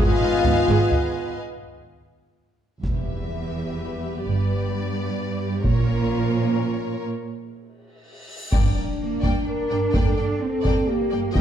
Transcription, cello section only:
0.21 0.29 G#2 soft
0.45 0.53 G#2 medium
0.69 0.77 G#2 medium
2.84 4.21 E2 soft
4.26 5.63 G2 soft
5.65 7.08 A#2 medium
9.01 9.44 A#3 soft
9.47 10.39 D4 soft
10.42 10.89 C4 soft
10.89 11.36 A#3 medium
11.36 11.41 C4 medium

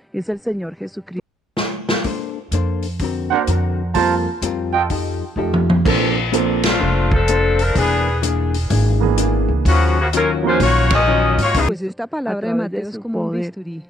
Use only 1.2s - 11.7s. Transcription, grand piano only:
3.31 3.46 A#3 soft
3.31 3.46 D4 soft
3.31 3.46 F#4 soft
3.31 3.47 C5 soft
3.96 4.23 A#3 soft
3.96 4.23 F4 soft
3.96 4.24 A4 soft
3.96 4.24 C5 medium
5.38 5.66 A3 soft
5.38 5.66 F4 soft
5.38 5.66 G4 soft
5.38 5.67 D#5 soft
5.85 6.13 F3 medium
5.85 6.13 A#3 soft
5.85 6.14 C4 medium
5.85 6.14 D4 medium
5.85 6.14 A4 medium
6.33 6.61 F3 medium
6.33 6.61 A#3 medium
6.33 6.61 C4 medium
6.33 6.61 D4 medium
6.33 6.61 A4 medium
9.00 9.61 E3 medium
9.00 9.62 A#3 medium
9.00 9.62 B3 medium
9.00 9.62 D4 medium
9.00 9.63 G#4 medium
10.43 10.58 F3 medium
10.43 10.59 A#3 medium
10.43 10.59 C#4 soft
10.43 10.59 D#4 soft
10.43 10.59 F#4 medium

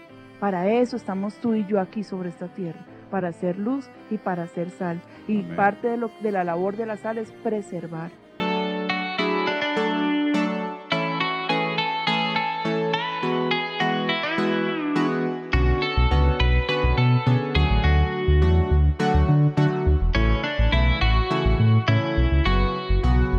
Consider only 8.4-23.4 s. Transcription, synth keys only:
8.40 9.01 F#3 medium
8.40 9.01 A3 medium
8.40 9.01 D4 medium
8.40 9.01 A4 medium
9.18 9.49 F#3 medium
9.18 9.49 A3 medium
9.18 9.49 D4 medium
9.18 9.50 G#4 medium
9.76 10.07 F#3 medium
9.76 10.07 A3 medium
9.76 10.07 D4 medium
9.76 10.07 A4 medium
10.34 10.65 F#3 medium
10.34 10.65 A3 medium
10.34 10.65 D4 medium
10.34 10.65 A4 medium
10.91 11.22 E3 medium
10.91 11.23 A3 medium
10.91 11.23 C#4 medium
10.91 11.23 A4 medium
11.49 11.80 E3 medium
11.49 11.80 A3 medium
11.49 11.80 C#4 medium
11.49 11.80 B4 medium
12.07 12.38 E3 medium
12.07 12.38 A3 medium
12.07 12.38 C#4 medium
12.07 12.38 A4 medium
12.65 12.95 E3 medium
12.65 12.96 A3 medium
12.65 12.96 C#4 medium
12.65 12.96 A4 medium
13.22 13.53 E3 medium
13.22 13.53 G#3 medium
13.22 13.53 B3 medium
13.22 13.53 F#4 medium
13.80 14.11 E3 medium
13.80 14.11 G#3 medium
13.80 14.11 B3 medium
13.80 14.11 F#4 medium
14.38 14.69 E3 medium
14.38 14.69 G#3 medium
14.38 14.69 B3 medium
14.38 14.69 F#4 medium
14.95 15.26 E3 medium
14.95 15.26 G#3 medium
14.95 15.26 B3 medium
14.95 15.26 F#4 medium
15.53 15.84 D3 medium
15.53 15.84 B3 medium
15.53 15.84 C#4 medium
15.53 15.84 F#4 medium
16.11 16.42 D3 medium
16.11 16.42 B3 medium
16.11 16.42 C#4 medium
16.11 16.42 F#4 medium
16.68 16.99 D3 medium
16.68 16.99 B3 medium
16.68 17.00 C#4 medium
16.68 17.00 F#4 medium
17.26 17.54 D3 medium
17.26 17.55 B3 medium
17.26 17.55 C#4 medium
17.26 17.55 G#4 medium
17.55 18.24 D3 medium
17.55 18.24 F#3 medium
17.55 18.24 A3 medium
17.55 18.25 F#4 medium
18.41 18.72 D3 medium
18.41 18.72 F#3 medium
18.41 18.73 A3 medium
18.41 18.73 F#4 medium
18.99 19.30 D3 medium
18.99 19.30 F#3 medium
18.99 19.30 A3 medium
18.99 19.30 F#4 loud
19.57 19.88 D3 medium
19.57 19.88 F#3 medium
19.57 19.88 A3 medium
19.57 19.88 F#4 medium
20.15 20.46 C#3 medium
20.15 20.46 E3 medium
20.15 20.46 A3 medium
20.15 20.46 E4 medium
20.72 21.03 C#3 medium
20.72 21.03 E3 medium
20.72 21.03 A3 medium
20.72 21.03 E4 medium
21.30 21.61 C#3 medium
21.30 21.61 E3 medium
21.30 21.61 A3 medium
21.30 21.61 E4 medium
21.88 22.19 C#3 medium
21.88 22.19 E3 medium
21.88 22.19 A3 medium
21.88 22.19 C#4 medium
22.45 22.76 C#3 medium
22.45 22.76 F#3 medium
22.45 22.76 B3 medium
22.45 22.77 F#4 medium
23.03 23.34 C#3 medium
23.03 23.34 F#3 medium
23.03 23.34 B3 medium
23.03 23.34 F#4 medium

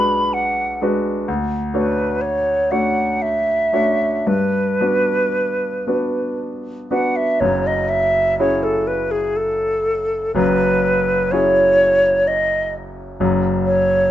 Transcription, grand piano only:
0.00 1.30 B1 medium
0.00 0.81 G#3 soft
0.00 0.82 D4 soft
0.00 0.82 F#4 soft
0.00 0.83 B4 soft
0.81 1.24 G#3 soft
0.81 1.24 D4 soft
0.81 1.25 F#4 soft
0.81 1.25 B4 soft
1.28 1.74 D2 medium
1.74 2.67 A3 soft
1.74 2.67 D4 soft
1.74 2.68 F#4 soft
1.74 2.68 C#5 soft
2.71 3.70 A3 soft
2.71 3.70 D4 soft
2.71 3.70 F#4 soft
2.71 3.70 C#5 soft
3.73 4.23 A3 soft
3.73 4.23 D4 soft
3.73 4.24 F#4 soft
3.73 4.24 C#5 soft
4.27 4.80 G2 soft
4.81 5.83 B3 soft
4.81 5.83 D4 soft
4.81 5.83 F#4 soft
4.81 5.83 B4 soft
5.87 6.87 B3 soft
5.87 6.88 D4 soft
5.87 6.88 F#4 soft
5.87 6.88 B4 soft
6.91 7.38 B3 soft
6.91 7.38 D4 soft
6.91 7.38 F#4 soft
6.91 7.39 B4 soft
7.41 8.36 F#1 medium
7.41 8.37 F#2 medium
8.39 10.31 C#4 soft
8.39 10.31 E4 soft
8.39 10.31 F#4 soft
8.39 10.31 G#4 soft
10.35 11.29 F#1 medium
10.35 11.29 F#2 medium
11.32 13.17 C#4 soft
11.32 13.17 E4 soft
11.32 13.17 F#4 soft
11.32 13.17 G#4 soft
13.20 14.10 F#1 medium
13.20 14.11 F#2 medium

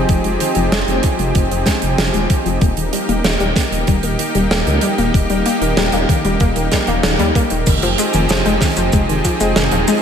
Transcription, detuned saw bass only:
0.09 0.21 F1 loud
0.25 0.37 F1 medium
0.56 0.68 F1 medium
0.72 0.84 F1 loud
0.88 1.00 F1 medium
1.19 1.32 F1 medium
1.35 1.47 F1 loud
1.51 1.63 F1 medium
1.83 1.95 F1 medium
1.99 2.11 F1 loud
2.14 2.26 D#1 medium
2.46 2.58 F1 medium
2.62 2.74 D#1 loud
2.77 2.90 D#1 medium
3.09 3.21 D#1 medium
3.24 3.37 D#1 loud
3.40 3.52 D#1 medium
3.72 3.84 D#1 medium
3.88 4.00 D#1 loud
4.03 4.16 D#1 medium
4.35 4.47 D#1 medium
4.51 4.63 D#1 loud
4.67 4.79 C#2 medium
4.98 5.10 D#1 medium
5.14 5.26 D#1 loud
5.30 5.42 D#1 medium
5.61 5.74 D#1 medium
5.77 5.89 D#1 loud
5.93 6.05 D#1 medium
6.25 6.37 D#1 medium
6.41 6.53 D#1 loud
6.56 6.68 D#1 medium
6.88 7.00 D#1 medium
7.04 7.16 D#1 loud
7.20 7.32 D#2 medium
7.51 7.63 D#1 medium
7.67 7.79 F1 loud
7.83 7.95 F1 medium
8.14 8.26 F1 medium
8.30 8.42 F1 loud
8.46 8.58 F1 medium
8.77 8.89 F1 medium
8.93 9.05 F1 loud
9.09 9.21 F1 medium
9.41 9.53 F1 medium
9.57 9.69 F1 loud
9.72 9.84 D#1 medium

